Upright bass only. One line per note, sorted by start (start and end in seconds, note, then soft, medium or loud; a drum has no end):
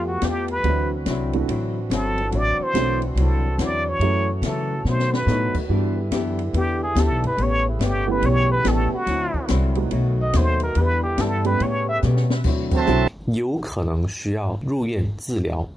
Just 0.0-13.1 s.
0.00 0.21 F2 medium
0.22 0.63 E2 loud
0.64 1.05 D2 medium
1.06 1.47 C2 medium
1.48 1.89 A1 medium
1.90 2.31 G1 medium
2.32 2.58 A1 medium
2.58 muted upright bass stroke soft
2.74 3.15 B1 medium
3.15 3.57 C2 medium
3.58 3.99 E2 medium
3.99 4.41 F#2 medium
4.42 4.84 C#3 loud
4.85 5.26 B2 medium
5.27 5.53 A2 loud
5.55 muted upright bass stroke soft
5.69 6.11 G2 medium
6.11 6.53 F#2 medium
6.53 6.95 E2 medium
6.95 7.10 D2 loud
7.10 7.23 B1 medium
7.24 7.37 G1 medium
7.37 7.79 A1 medium
7.79 8.21 G1 medium
8.22 8.63 B1 loud
8.64 8.90 A1 medium
8.92 muted upright bass stroke soft
9.07 9.32 D2 medium
9.34 muted upright bass stroke soft
9.50 9.91 C2 loud
9.91 10.33 B1 medium
10.33 10.75 D#2 loud
10.76 11.17 E2 medium
11.18 11.59 G2 loud
11.60 12.01 A2 medium
12.03 12.44 B2 loud
12.44 12.85 D2 medium
12.87 13.08 B1 loud